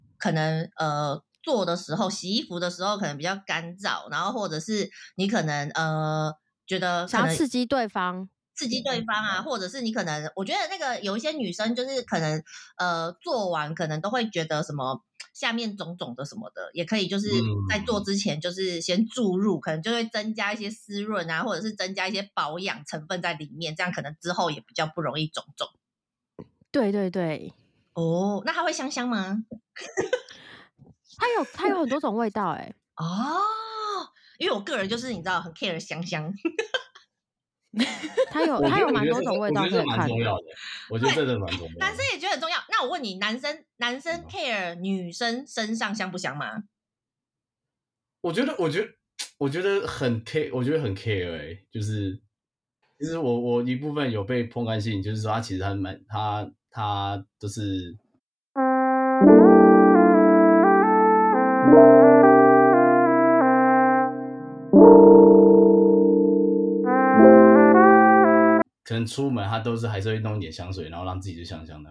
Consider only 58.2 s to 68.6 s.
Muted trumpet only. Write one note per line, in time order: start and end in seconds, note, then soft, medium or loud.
58.57 59.22 C4 medium
59.26 59.47 D4 medium
59.45 59.97 G4 medium
59.95 60.16 F4 medium
60.14 60.65 E4 medium
60.64 60.84 G4 loud
60.83 61.35 A4 medium
61.34 62.04 C4 medium
62.03 62.21 D4 medium
62.23 62.75 G4 medium
62.73 63.08 F4 medium
63.06 63.43 E4 medium
63.41 64.09 C4 medium
66.87 67.57 C4 medium
67.56 67.74 D4 medium
67.74 68.26 G4 loud
68.24 68.58 E4 medium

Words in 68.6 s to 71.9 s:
可能出门，他都是还是会弄一点香水，然后让自己就香香的。